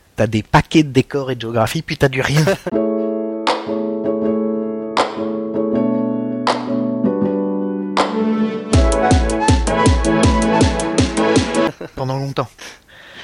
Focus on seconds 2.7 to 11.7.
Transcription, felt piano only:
X:1
M:4/4
L:1/8
Q:1/4=160
K:A
V:1 name="Felt piano"
[A,EGc]4- [A,EGc] [A,EGc]2 [A,EGc] | [A,EGc]4- [A,EGc] [A,EGc]2 [A,EGc] | [B,,A,Dc]4- [B,,A,Dc] [B,,A,Dc]2 [=G,DFB] | [=G,DFB]4- [G,DFB] z3 |
[A,EGc]4- [A,EGc] [A,EGc]2 [A,EGc] | [A,Ec]4- [A,Ec] [A,EGc]2 [A,EGc] |]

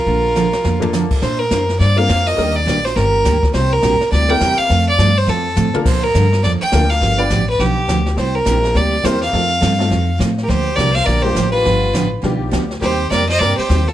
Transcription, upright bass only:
X:1
M:4/4
L:1/8
Q:"Swing" 1/4=207
K:Bb
V:1 name="Upright bass" clef=bass
B,,,4 F,,4 | B,,2 _G,,2 =G,,2 F,,2 | E,,2 B,,,2 G,,,2 D,,2 | C,,2 B,,, z D,,2 =E,, z |
F,,2 G,,2 F,,2 A,, z | B,,2 G,,2 F,, z D,,2 | G,,,2 A,,,2 =B,,,2 D,,2 | C,,2 B,,,2 D,,2 =E,,2 |
F,,2 G,,2 F,,2 A,,2 | D,,2 C,,2 B,,,2 A,,,2 | G,,,2 A,,,2 =B,,,2 D,,2 | E,,2 F,,2 G,, z E,,2 |]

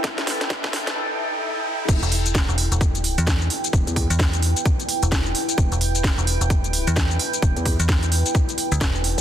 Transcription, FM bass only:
X:1
M:4/4
L:1/16
Q:"Swing 16ths" 1/4=130
K:Em
V:1 name="FM bass" clef=bass
z16 | z E,,,4 E,,,2 E,,,4 E,,3 z2 | z3 E,,4 z4 E,,,3 z2 | z E,,,4 E,,,2 E,,,4 E,,3 z2 |
z3 E,,4 z4 D,, E,,,3 z |]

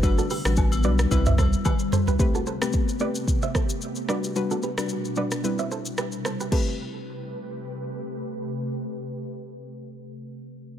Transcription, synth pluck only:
X:1
M:4/4
L:1/16
Q:"Swing 16ths" 1/4=111
K:Ador
V:1 name="Synth pluck"
[G,DFB]2 z [G,DFB] z2 [G,DFB]2 [G,CEB]6- [G,CEB] z | [A,CGB]2 z [A,CGB] z2 [A,CGB]2 z6 [G,DFB]2 | [G,DFB]2 z [G,DFB] z2 [G,DFB]2 [G,CEB]6- [G,CEB] z | [A,CGB]16- |
[A,CGB]16 |]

